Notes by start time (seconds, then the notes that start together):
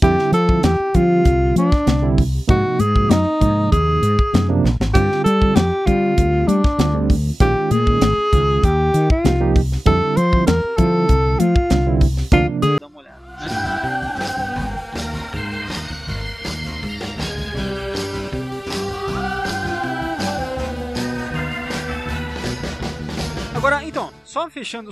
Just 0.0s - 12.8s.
0.02 F2 D3 G3 C4 E4 G4, kick, closed hi-hat, muted conga
0.19 snare
0.32 F3 A4, closed hi-hat, muted conga
0.49 D3 G3 C4 E4, kick
0.63 E2 G4, snare, closed hi-hat, high conga
0.80 C4 E4, muted fretless electric bass stroke
0.94 D3 F3 G3 C4 F4 G4, kick, closed hi-hat
1.25 C2, kick, closed hi-hat, muted conga
1.56 F3 D4, closed hi-hat, high conga
1.72 kick, snare
1.87 C2 D3 G3 C4 D4, snare, closed hi-hat, high conga
2.02 D3 G3 C4 E4
2.18 kick, open hi-hat, muted conga
2.34 C4 G4
2.47 G#2 C3 F3 A#3 D#4 F#4, kick, closed hi-hat, muted conga
2.79 G#2 G#4, closed hi-hat, muted conga, high conga
2.95 C3 F3 A#3 F#4, kick
3.10 F#2 D#4, snare, closed hi-hat, high conga
3.26 A#3 C4, muted fretless electric bass stroke
3.41 G#2 C3 F3 A#3 D#4, kick, closed hi-hat
3.72 D#2 G#4, kick, closed hi-hat, muted conga
4.02 G#2, closed hi-hat
4.19 kick
4.33 F#2 C3 F3 A#3 D#4, snare, closed hi-hat, high conga, low conga
4.49 C3 F3 A#3 D4
4.64 A#1, snare, muted conga
4.80 G#1 A#3 D#4, snare
4.93 G2 D3 G3 C4 F4 G4, kick, closed hi-hat, muted conga
5.12 snare
5.24 G3 A4, closed hi-hat, muted conga
5.41 D3 G3 C4 F4, kick
5.55 F2 G4, snare, closed hi-hat, high conga
5.72 C4 F4, muted fretless electric bass stroke
5.86 D3 G3 C4 F4 G4, kick, closed hi-hat
6.18 D2, kick, closed hi-hat, muted conga
6.47 G3 D4, closed hi-hat, high conga
6.64 kick, snare
6.78 D2 D3 G3 C4 F4, snare, closed hi-hat, high conga
6.94 D3 G3 C4 D4
7.10 kick, open hi-hat, muted conga
7.26 C4 F4
7.40 A#1 D#3 G#3 C#4 F4 G4, kick, closed hi-hat, muted conga
7.71 A#2 G#4, closed hi-hat, muted conga, high conga
7.87 D#3 G#3 C#4 D#4, kick
8.01 G#1, snare, closed hi-hat, high conga
8.18 C#4 G#4, muted fretless electric bass stroke
8.33 C#2 D#3 G#3 C#4 F4, kick, closed hi-hat
8.63 D#2 G4, kick, closed hi-hat, muted conga
8.94 D#3, closed hi-hat
9.10 F4, kick
9.25 C2 F3 A#3 D#4 G4, snare, closed hi-hat, high conga, low conga
9.40 F3 A#3 D#4 G4
9.56 kick, open hi-hat, muted conga
9.71 D#4 G4, snare
9.86 F2 D3 G3 C4 E4 A4, kick, closed hi-hat, muted conga
10.17 F3 C5, closed hi-hat, muted conga
10.33 D3 G3 C4 E4, kick
10.46 E2 A#4, snare, closed hi-hat, high conga
10.64 C4 G4, muted fretless electric bass stroke
10.77 D3 F3 G3 C4 E4 A4, kick, closed hi-hat
11.09 C2, kick, closed hi-hat, muted conga
11.39 F3 F4, closed hi-hat, high conga
11.56 kick
11.70 C2 D3 G3 C4 D4, snare, closed hi-hat, high conga
11.87 D3 G3 C4 E4
12.01 kick, open hi-hat, muted conga
12.17 C4 G4, snare
12.32 D2 C3 F3 A#3 D4 F4, kick, closed hi-hat, muted conga
12.62 D3 G#4, closed hi-hat, muted conga, high conga